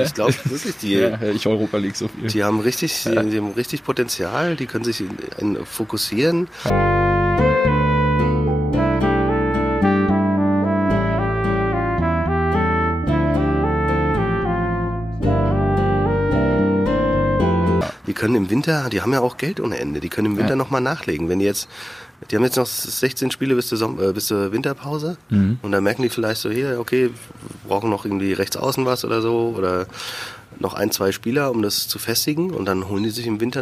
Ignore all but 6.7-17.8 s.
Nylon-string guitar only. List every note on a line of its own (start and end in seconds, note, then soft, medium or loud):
6.70 7.62 G3 medium
6.70 7.10 B3 medium
6.70 7.11 F4 medium
6.70 7.11 A4 medium
7.37 8.14 B3 medium
7.37 8.15 F4 medium
7.37 8.15 A4 medium
7.64 8.70 D3 soft
8.19 8.69 B3 medium
8.19 8.69 F4 medium
8.19 8.69 A4 medium
8.72 9.79 C3 soft
8.72 8.96 A3 medium
8.72 8.96 D4 soft
8.72 8.96 E4 soft
9.00 9.50 A3 medium
9.00 9.50 D4 medium
9.00 9.51 E4 medium
9.54 9.77 A3 soft
9.54 9.77 D4 soft
9.54 9.77 E4 medium
9.81 10.87 G3 soft
9.81 10.86 A3 soft
9.81 10.86 D4 soft
9.81 10.86 E4 soft
10.90 11.96 A2 soft
10.90 11.25 G3 soft
10.90 11.25 C#4 soft
10.90 11.25 E4 medium
11.44 12.17 G3 soft
11.44 12.17 C#4 soft
11.44 12.17 E4 medium
11.98 13.04 E3 soft
12.52 12.89 G3 soft
12.52 12.89 C#4 medium
12.52 12.89 E4 medium
13.07 14.12 D3 medium
13.07 13.23 F3 soft
13.07 13.23 C4 soft
13.07 13.23 E4 medium
13.34 13.84 F3 medium
13.34 13.84 C4 medium
13.34 13.84 E4 medium
13.88 14.11 F3 medium
13.88 14.11 C4 medium
13.88 14.11 E4 medium
14.14 15.20 A2 soft
14.14 14.87 F3 medium
14.14 14.87 C4 soft
15.22 16.28 G2 soft
15.22 15.73 F3 soft
15.22 15.73 A#3 medium
15.22 15.73 D4 medium
15.77 16.13 F3 medium
15.77 16.13 A#3 soft
15.77 16.14 D4 medium
16.31 17.37 C3 soft
16.31 16.81 E3 soft
16.31 16.81 A#3 soft
16.31 16.81 D4 soft
16.86 17.37 E3 medium
16.86 17.38 A#3 soft
16.86 17.38 D4 medium
17.39 17.81 F3 medium
17.39 17.62 A3 soft
17.39 17.62 E4 soft
17.39 17.62 G4 medium
17.66 17.81 A3 medium
17.66 17.81 E4 medium
17.66 17.81 G4 medium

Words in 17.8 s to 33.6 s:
Die können im Winter, die haben ja auch Geld ohne Ende, die können im Winter Ja. nochmal nachlegen. Wenn die jetzt, die haben jetzt noch 16 Spiele bis zur, Som äh, bis zur Winterpause Mhm. und dann merken die vielleicht so, hier, okay, brauchen noch irgendwie rechts außen was oder so oder noch ein, zwei Spieler, um das zu festigen und dann holen die sich im Winter